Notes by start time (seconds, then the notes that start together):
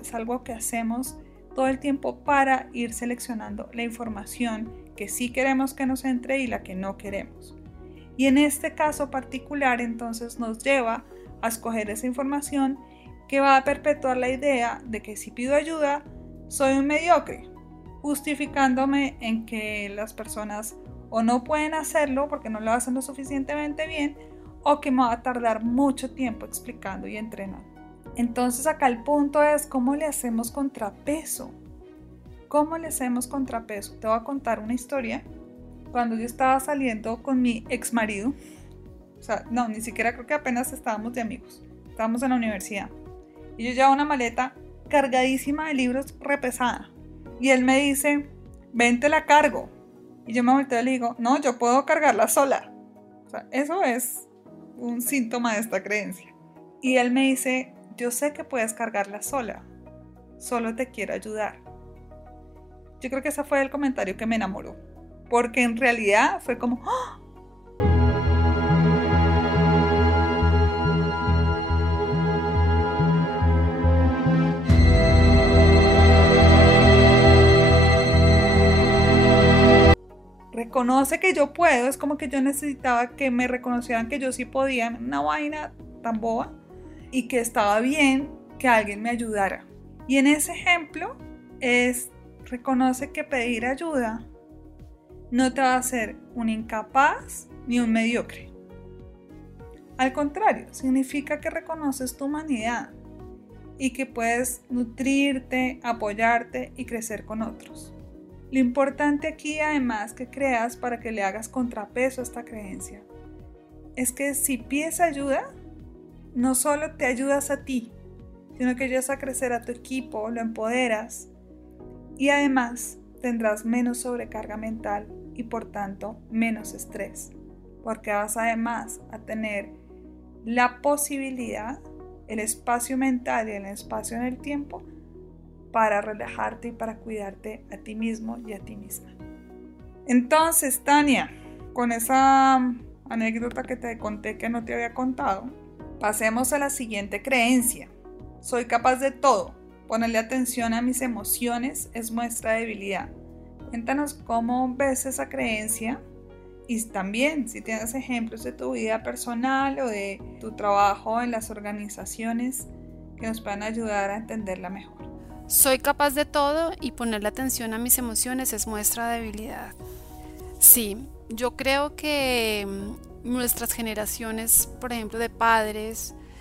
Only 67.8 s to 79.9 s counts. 67.83 E1 E2 G#4 B5 F6
68.26 E2
68.69 E3
69.12 E2
69.55 E3
69.98 E2
70.41 E2
70.84 E3
71.27 E1 E2 G#4, swell
71.70 E2
72.12 E3
72.55 E2
72.99 E3
73.41 E2
73.84 E2
74.26 E3
74.68 E1 E2 E3 G3 B3 G4 E5 B6 C7, impact
75.12 E2
75.54 E2
75.98 E2
76.41 E2
76.84 E2
77.26 E2
77.70 E2
78.11 E1 E2 E3 G3 B3 G4 E5
78.56 E2
78.98 E2
79.42 E2
79.85 E2